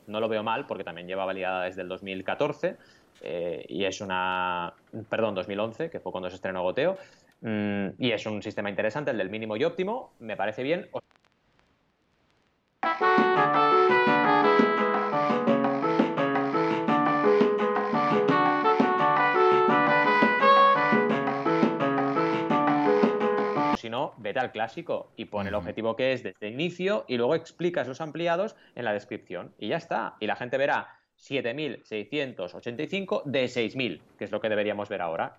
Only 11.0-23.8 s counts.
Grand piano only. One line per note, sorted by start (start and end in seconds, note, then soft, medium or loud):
13.00 13.29 F#3 medium
13.00 13.30 F#4 medium
13.00 13.30 A4 medium
13.36 13.65 D3 medium
13.36 13.65 D4 medium
13.36 13.65 D5 medium
13.71 14.00 F#3 medium
13.71 14.00 F#4 medium
13.71 14.00 A4 medium
14.07 14.21 D3 medium
14.07 14.21 D4 medium
14.07 14.21 D5 medium
14.25 14.39 D3 medium
14.25 14.39 D4 medium
14.25 14.39 D5 medium
14.42 14.71 G#3 medium
14.42 14.71 G#4 medium
14.42 14.71 B4 medium
14.77 15.06 G#3 medium
14.77 15.06 G#4 medium
14.77 15.06 B4 medium
15.12 15.26 D3 medium
15.12 15.26 D4 medium
15.12 15.27 D5 medium
15.29 15.44 G#3 medium
15.29 15.44 G#4 medium
15.29 15.44 B4 medium
15.47 15.76 C#3 medium
15.47 15.76 C#4 medium
15.47 15.76 C#5 medium
15.82 16.11 E3 medium
15.82 16.11 E4 medium
15.82 16.11 A4 medium
16.17 16.46 C#3 medium
16.17 16.46 C#4 medium
16.17 16.46 C#5 medium
16.53 16.82 E3 medium
16.53 16.82 E4 medium
16.53 16.82 A4 medium
16.88 17.02 D3 medium
16.88 17.02 D4 medium
16.88 17.03 D5 medium
17.06 17.20 D3 medium
17.06 17.20 D4 medium
17.06 17.20 D5 medium
17.23 17.52 G#3 medium
17.23 17.52 G#4 medium
17.23 17.52 B4 medium
17.59 17.87 G#3 medium
17.59 17.88 G#4 medium
17.59 17.88 B4 medium
17.94 18.08 D3 medium
17.94 18.08 D4 medium
17.94 18.08 D5 medium
18.12 18.26 G#3 medium
18.12 18.26 G#4 medium
18.12 18.26 B4 medium
18.29 18.57 D3 medium
18.29 18.58 D4 medium
18.29 18.58 D5 medium
18.64 18.93 F#3 medium
18.64 18.93 F#4 medium
18.64 18.93 A4 medium
18.99 19.28 D3 medium
18.99 19.28 D4 medium
18.99 19.28 D5 medium
19.34 19.63 F#3 medium
19.34 19.63 F#4 medium
19.34 19.63 A4 medium
19.69 19.83 D3 medium
19.69 19.83 D4 medium
19.69 19.84 D5 medium
19.87 20.01 D3 medium
19.87 20.01 D4 medium
19.87 20.01 D5 medium
20.05 20.34 G#3 medium
20.05 20.34 G#4 medium
20.05 20.34 B4 medium
20.40 20.68 G#3 medium
20.40 20.69 G#4 medium
20.40 20.69 B4 medium
20.75 20.89 D3 medium
20.75 20.89 D4 medium
20.75 20.89 D5 medium
20.93 21.07 G#3 medium
20.93 21.07 G#4 medium
20.93 21.07 B4 medium
21.10 21.39 C#3 medium
21.10 21.39 C#4 medium
21.10 21.39 C#5 medium
21.45 21.74 E3 medium
21.45 21.74 E4 medium
21.45 21.74 A4 medium
21.80 22.09 C#3 medium
21.80 22.09 C#4 medium
21.80 22.09 C#5 medium
22.15 22.44 E3 medium
22.15 22.44 E4 medium
22.15 22.44 A4 medium
22.50 22.64 D3 medium
22.50 22.65 D4 medium
22.50 22.65 D5 medium
22.67 22.82 D3 medium
22.67 22.82 D4 medium
22.67 22.82 D5 medium
22.85 23.14 G#3 medium
22.85 23.14 G#4 medium
22.85 23.14 B4 medium
23.20 23.49 G#3 medium
23.20 23.49 G#4 medium
23.20 23.49 B4 medium
23.55 23.70 D3 medium
23.55 23.70 D4 medium
23.55 23.70 D5 medium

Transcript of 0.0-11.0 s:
No lo veo mal, porque también lleva validada desde el 2014 eh, y es una, perdón, 2011, que fue cuando se estrenó goteo. Mm, y es un sistema interesante, el del mínimo y óptimo, me parece bien, o